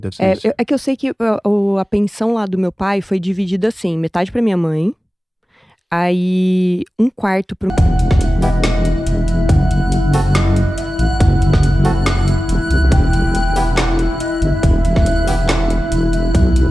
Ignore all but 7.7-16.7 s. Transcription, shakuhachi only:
7.70 F#5
8.21 E5 F#5
8.42 D#5
9.06 E5
9.50 F#5 G5
10.35 D#5
10.77 E5
10.99 F#5
12.91 G5
13.77 F#5
13.94 F#5
13.99 E5
14.20 D#5
14.41 E5
16.13 E5

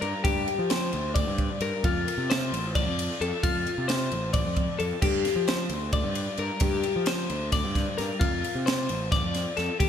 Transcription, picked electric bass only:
0.02 G2
0.25 G2
0.59 F3
0.94 D2
1.26 G2
1.61 G2
1.84 F2
2.18 C3
2.52 A1
2.87 F2
3.21 F2
3.44 F2
3.78 C3
4.12 A1
4.46 F2
4.80 F2
5.02 G2
5.36 F3
5.70 D2
6.04 G2
6.38 G2
6.61 G2
6.96 F3
7.30 D2
7.65 G2
7.99 G2
8.21 F2
8.55 C3
8.90 A1
9.24 F2
9.58 F2
9.80 D#2

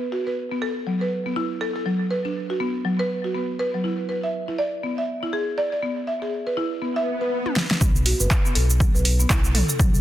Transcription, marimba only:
0.12 F#4
0.27 B4
0.52 B3
0.62 A4
0.87 F#3
1.01 B4
1.26 B3
1.36 E4
1.61 A4
1.76 A4
1.86 F#3
2.11 B4
2.25 D4
2.50 F#4
2.60 B3
2.85 F#3
2.99 B4
3.24 F#4
3.35 B3
3.59 B4
3.74 F#3
3.84 E4
4.09 B4
4.23 E5
4.48 E4
4.58 D5
4.83 B3
4.98 E5
5.23 E4
5.33 G#4
5.58 D5
5.72 D5
5.83 B3
6.07 E5
6.22 G#4
6.47 B4
6.57 E4
6.82 B3
6.96 E5
7.21 B4
7.81 B3
8.06 F#4
8.20 B4
8.45 B3
8.55 A4
8.80 F#3
8.95 B4
9.20 B3
9.30 E4
9.55 A4
9.69 A4
9.79 F#3

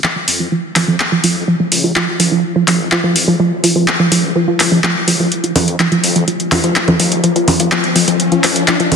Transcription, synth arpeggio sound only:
0.04 F3
0.16 F3
0.40 F3
0.52 F3
0.76 F3
0.88 F3
1.12 F3
1.24 F3
1.48 F3
1.60 F3
1.84 F3
1.96 F3
2.20 F3
2.32 F3
2.56 F3
2.68 F3
2.92 F3
3.04 F3
3.28 F3
3.40 F3
3.64 F3
3.76 F3
4.00 F3
4.12 F3
4.36 F3
4.48 F3
4.72 F3
4.84 F3
5.08 F3
5.20 F3
5.44 F3
5.55 F3
5.79 F3
5.92 F3
6.16 F3
6.28 F3
6.52 F3
6.64 F3
6.88 F3
7.00 F3
7.24 F3
7.36 F3
7.60 F3
7.72 F3
7.96 F3
8.08 F3
8.32 F3
8.44 F3
8.68 F3
8.80 F3

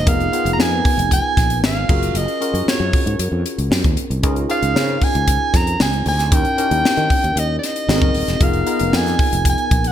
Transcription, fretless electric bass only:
0.07 F1
0.45 F1
0.58 F2
0.98 F1
1.37 A#1
1.63 G#1
1.89 F#1
2.14 F#1
2.54 F#2
2.66 muted fretless electric bass stroke
2.80 F#2
3.06 G#2
3.19 F#2
3.32 F2
3.58 C#2
3.71 F#2
3.85 D#2
4.10 C2
4.23 C#2
4.62 C#2
4.75 C#3
5.15 C#2
5.54 F2
5.81 C#2
6.06 D2
6.32 D#2
6.71 D#2
6.97 D#3
7.24 D#2
7.36 D#2
7.88 G#1
8.02 F#1
8.15 D#1
8.28 E1
8.40 F1
8.81 F1
8.93 F2
9.33 F1
9.71 A#1

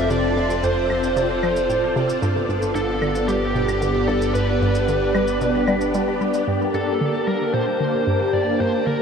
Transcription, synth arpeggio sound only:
0.10 C3
0.37 F2
0.63 F2
0.90 F2
1.16 C3
1.43 F3
1.69 A2
1.96 C3
2.22 G2
2.49 G2
2.75 G2
3.02 D3
3.28 G3
3.55 B2
3.82 D3
4.08 G2
4.35 G2
4.62 G2
4.88 D3
5.15 G3
5.41 B2
5.68 G3
5.95 G3
6.21 G3
6.48 G2
6.74 G2
7.01 D3
7.27 G3
7.54 A#2
7.80 D3
8.07 G2
8.33 G2
8.60 G2
8.87 D3

